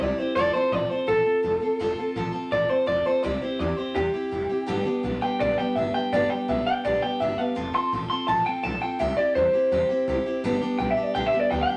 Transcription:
0.00 C2 G3 C4 E4 G4 D5
0.18 C4 E4 G4 C5, muted upright bass stroke
0.36 F1 F3 C4 F4 A4 D5
0.54 C4 F4 A4 C5, muted upright bass stroke
0.72 A1 F3 C4 F4 A4 D5
0.90 C4 F4 A4 C5, muted upright bass stroke
1.07 A1 F3 C4 F4 A4
1.24 C4 F4 A4, muted upright bass stroke
1.43 F1 F3 C4 F4 A4
1.61 C4 F4 A4, muted upright bass stroke
1.79 F1 F3 C4 F4 A4
1.98 C4 F4 A4, muted upright bass stroke
2.16 A1 F3 C4 F4 A4
2.33 C4 F4 A4, muted upright bass stroke
2.52 A1 F3 C4 F4 A4 D5
2.69 C4 F4 A4 C5, muted upright bass stroke
2.86 F1 F3 C4 F4 A4 D5
3.05 C4 F4 A4 C5, muted upright bass stroke
3.23 C2 C3 G3 C4 E4 G4 D5
3.41 C4 E4 G4 C5, muted upright bass stroke
3.59 E2 G3 C4 E4 G4 D5
3.77 C4 E4 G4 C5, muted upright bass stroke
3.95 E2 C3 G3 C4 E4 G4
4.13 C4 E4 G4, muted upright bass stroke
4.31 F1 G3 C4 E4 G4
4.49 C4 E4 G4, muted upright bass stroke
4.66 G1 G2 D3 G3 B3 D4 G4
4.85 G3 B3 D4 G4, muted upright bass stroke
5.03 B1 G3 B3 D4 G4
5.21 G3 B3 D4 G4 G5, muted upright bass stroke
5.40 B1 G2 D3 G3 B3 D4 G4 D5
5.58 G3 B3 D4 G4 G5, muted upright bass stroke
5.75 G1 G3 B3 D4 G4 E5
5.94 G3 B3 D4 G4 G5, muted upright bass stroke
6.12 G1 G2 D3 G3 B3 D4 G4 D5
6.30 G3 B3 D4 G4 G5, muted upright bass stroke
6.48 B1 G3 B3 D4 G4 E5
6.66 G3 B3 D4 G4 G5, muted upright bass stroke
6.85 B1 G2 D3 G3 B3 D4 G4 D5
7.02 G3 B3 D4 G4 G5, muted upright bass stroke
7.20 G1 G3 B3 D4 G4 E5
7.38 G3 B3 D4 G4 F5, muted upright bass stroke
7.55 F1 F3 C4 F4 A4
7.73 C4 F4 A4 C6, muted upright bass stroke
7.92 A1 F3 C4 F4 A4
8.10 C4 F4 A4 C6, muted upright bass stroke
8.28 A1 F3 C4 F4 A4 A5
8.45 C4 F4 A4 G5, muted upright bass stroke
8.63 B1 F3 C4 F4 A4 A5
8.81 C4 F4 A4 G5, muted upright bass stroke
8.99 C2 C3 G3 C4 E4 G4 E5
9.17 C4 E4 G4 D5, muted upright bass stroke
9.35 E2 G3 C4 E4 G4 C5
9.53 C4 E4 G4, muted upright bass stroke
9.72 E2 C3 G3 C4 E4 G4
9.89 C4 E4 G4, muted upright bass stroke
10.08 C2 G3 C4 E4 G4
10.26 C4 E4 G4, muted upright bass stroke
10.44 G1 G2 D3 G3 B3 D4 G4
10.61 G3 B3 D4 G4, muted upright bass stroke
10.79 B1 G3 B3 D4 G4 G5
10.91 E5
10.97 G3 B3 D4 G4, muted upright bass stroke
11.03 D5
11.15 B1 G2 D3 G3 B3 D4 G4 G5
11.26 E5
11.33 G3 B3 D4 G4, muted upright bass stroke
11.40 D5
11.51 D2 G3 B3 D4 G4 G5
11.63 G5
11.68 G3 B3 D4 G4, muted upright bass stroke

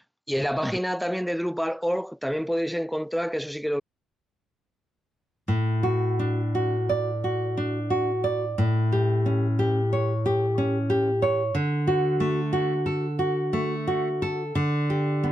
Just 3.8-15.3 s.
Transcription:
5.48 A2
5.83 F#4
6.19 D4
6.55 F#4
6.89 D5
7.24 F#4
7.57 D4
7.90 F#4
8.24 D5
8.58 A2
8.92 G4
9.26 C#4
9.59 G4
9.93 C#5
10.26 G4
10.58 C#4
10.90 G4
11.22 C#5
11.55 D3
11.87 F#4
12.20 A3
12.53 F#4
12.86 A4
13.19 F#4
13.53 A3
13.87 F#4
14.22 A4
14.55 D3
14.90 G4
15.24 B3

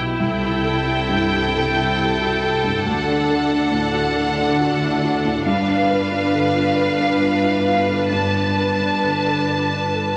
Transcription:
Already playing: B1 B2 E4 F#4 G4 B4
0.18 C2 C3 A4 G5
0.43 E4
0.63 A4
0.87 E4
1.09 G2
1.32 G4
1.54 A4
1.76 E4
1.99 G4
2.21 F#4
2.42 G4
2.64 G2
2.84 D2 D3 D4 F#5
3.08 D4
3.30 A4
3.51 D4
3.72 A2
3.94 F#4
4.15 A4
4.37 D4
4.60 F#4
4.82 E4
5.04 F#4
5.25 A2
5.45 G1 G2 B4 F5
5.68 D4
5.90 B4
6.12 D4
6.33 D3
6.54 F4
6.76 B4
6.98 D4
7.21 F4
7.43 E4
7.66 F4
7.87 D3
8.10 G2 D4 A5
8.34 D4
8.56 B4
8.80 D4
9.03 D3
9.26 A4
9.49 B4
9.71 D4
9.94 A4

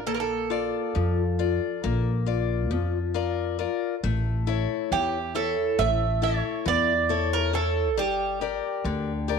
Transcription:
0.07 A#1 A#3 A4
0.14 A#4
0.20 A4
0.50 F4 D5
0.95 F2 F3
1.39 F4 D5
1.84 A#1 A#3
2.26 F4 D5
2.71 F2 F3
3.14 F4 A#4 D5
3.59 F4 A#4 D5
4.03 A1 A3
4.47 E4 A4 C#5
4.92 E2 E3 G4
5.35 E4 A4 C#5
5.79 A1 A3 E5
6.22 E4 A4 C#5 E5
6.66 E2 E3 D5
7.09 E4 A4 C#5
7.33 A#4
7.53 E4 A4 C#5
7.97 G1 G3 G4
8.41 G4 A#4 D5
8.84 D2 D3
9.28 G4 A#4 D5

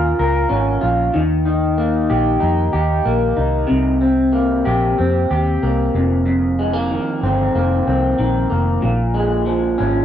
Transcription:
Already playing: D#2 A#2 C#4 F4 A#4
0.19 C#2 A#4
0.49 G#1 C#4
0.81 A#1 F4
1.14 D#2 D#3
1.46 D#4
1.78 A#3
2.10 A#1 G4
2.40 F2 D#4
2.73 D#2 G4
3.05 A#1 A#3
3.37 C2 D#4
3.67 C2 C3
4.01 C4
4.33 A#3
4.65 A#1 G4
4.98 F2 C4
5.31 D#2 G4
5.63 C2 A#3
5.95 F1 F2
6.26 F2
6.59 G#3
6.73 A#3
6.91 D#3
7.23 G1 C4
7.55 F1 A#3
7.87 C2 C4
8.19 A#1 D#3
8.50 F1 A#3
8.82 A#1 A#2
9.14 G#3
9.46 F3
9.78 G#1 C#4

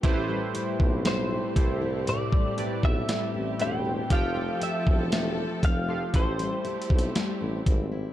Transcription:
Already playing: G3 B3 F4 A4
0.03 A1 A2 A3 C4 E4 G4 B4 C5, kick, closed hi-hat
0.29 G3
0.54 E4, closed hi-hat
0.80 B1 C4, kick
1.05 G3 C5, snare, closed hi-hat
1.31 E4
1.56 C2 A3 C4 E4 G4 A4 C5, kick, closed hi-hat
1.81 E4
2.07 A2 D5, closed hi-hat
2.32 G3, kick
2.57 B1 A3 E4 G4 B4 D5, closed hi-hat
2.83 B1 C4 E5, kick
3.09 G3, snare, closed hi-hat
3.34 A1 E4
3.59 E1 A3 C4 E4 G4 B4 C5 G5, closed hi-hat
3.85 E4
4.10 F1 F3 C4 F4 G4 A4 F5 G5, kick, closed hi-hat
4.36 A3
4.61 G4 E5, closed hi-hat
4.87 E1 E4, kick
5.12 A3, snare, closed hi-hat
5.37 G4
5.63 F1 F5, kick, closed hi-hat
5.88 F3 F4 G4 A4 F5
6.13 A1 A3 C4 E4 G4 A4 C5, kick, closed hi-hat
6.39 G3, closed hi-hat
6.65 B1 E4, closed hi-hat
6.82 closed hi-hat
6.90 B1 C4, kick
6.99 closed hi-hat
7.15 G3, snare, closed hi-hat
7.41 A1 E4
7.66 G#1 C4, kick, closed hi-hat
7.92 E4

